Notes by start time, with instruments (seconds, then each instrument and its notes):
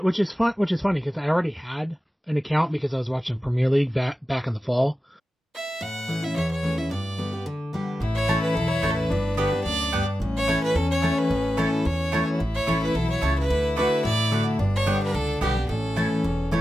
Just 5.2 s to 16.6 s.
5.55 fiddle E5
5.81 steel-string acoustic guitar A2, fiddle F#5
6.08 steel-string acoustic guitar E3 A3 C#4 E4
6.23 steel-string acoustic guitar C#4 E4, fiddle E5
6.36 steel-string acoustic guitar E2, fiddle C#5
6.51 fiddle C#5
6.63 steel-string acoustic guitar E3 A3 C#4 E4
6.78 steel-string acoustic guitar C#4 E4, fiddle E5
6.91 steel-string acoustic guitar G2, fiddle D5
7.18 steel-string acoustic guitar D3 G3 B3 G4
7.33 steel-string acoustic guitar B3 G4
7.46 steel-string acoustic guitar D3
7.73 steel-string acoustic guitar D3 G3 B3 G4
8.00 upright bass A1, steel-string acoustic guitar A2, fiddle E4
8.15 fiddle C#5
8.28 steel-string acoustic guitar E3 A3 C#4 E4, mandolin A3 E4 C#5 A5
8.42 fiddle B4
8.55 upright bass B1, steel-string acoustic guitar E2, fiddle A4
8.68 fiddle C#5
8.82 upright bass A1, steel-string acoustic guitar E3 A3 C#4 E4, mandolin A3 E4 C#5 A5
8.91 fiddle A4
8.95 fiddle B4
9.10 upright bass G1, steel-string acoustic guitar G2, fiddle D4
9.36 steel-string acoustic guitar D3 G3 B3 G4, mandolin B3 G4 D5 G5, fiddle B4
9.52 steel-string acoustic guitar B3 G4
9.64 upright bass D2, steel-string acoustic guitar F#2, fiddle D5
9.92 steel-string acoustic guitar G2, mandolin B3 G4 D5 G5
10.20 upright bass A1, steel-string acoustic guitar A2, fiddle C#4
10.37 fiddle C#5
10.47 steel-string acoustic guitar E3 A3 C#4 E4, mandolin A3 E4 C#5 A5
10.63 fiddle B4
10.75 upright bass E2, steel-string acoustic guitar E2, fiddle A4
10.91 fiddle C#5
11.02 steel-string acoustic guitar E3 A3 C#4 E4, mandolin A3 E4 C#5 A5
11.18 fiddle B4
11.30 upright bass A1, steel-string acoustic guitar A2
11.57 steel-string acoustic guitar E3 A3 C#4 E4, mandolin A3 E4 C#5 A5, fiddle A4
11.85 steel-string acoustic guitar E2, upright bass E2, fiddle C#5
12.12 steel-string acoustic guitar E3 A3 C#4 E4, mandolin A3 E4 C#5 A5
12.33 fiddle F#4
12.39 upright bass A1, steel-string acoustic guitar A2, fiddle E4
12.55 fiddle C#5
12.67 upright bass A1, steel-string acoustic guitar E3 A3 C#4 E4, mandolin A3 E4 C#5 A5
12.83 fiddle B4
12.95 upright bass B1, steel-string acoustic guitar B2, fiddle A4
13.10 fiddle C#5
13.21 upright bass C#2, steel-string acoustic guitar C#3, mandolin A3 E4 C#5 A5
13.39 fiddle B4
13.49 upright bass D2, steel-string acoustic guitar D3, fiddle E4
13.76 steel-string acoustic guitar D3 A3 D4 F#4, mandolin A3 F#4 D5 A5, fiddle B4
14.05 upright bass A1, steel-string acoustic guitar A2, fiddle D5
14.31 steel-string acoustic guitar D3 A3 D4 F#4, mandolin A3 F#4 D5 A5
14.59 upright bass G1, steel-string acoustic guitar G2, fiddle D4
14.76 fiddle C#5
14.86 steel-string acoustic guitar D3 G3 B3 G4, mandolin B3 G4 D5 G5
15.03 fiddle B4
15.14 upright bass C#2, steel-string acoustic guitar D3, fiddle A4
15.41 upright bass B1, steel-string acoustic guitar D3 G3 B3 G4, mandolin B3 G4 D5 G5, fiddle G4
15.57 steel-string acoustic guitar B3 G4
15.69 upright bass A1, steel-string acoustic guitar A2, fiddle C#4 A4
15.96 steel-string acoustic guitar E3 A3 C#4 E4, mandolin A3 E4 C#5 A5
16.24 upright bass E1, steel-string acoustic guitar E2
16.51 steel-string acoustic guitar E3 A3 C#4 E4, mandolin A3 E4 C#5 A5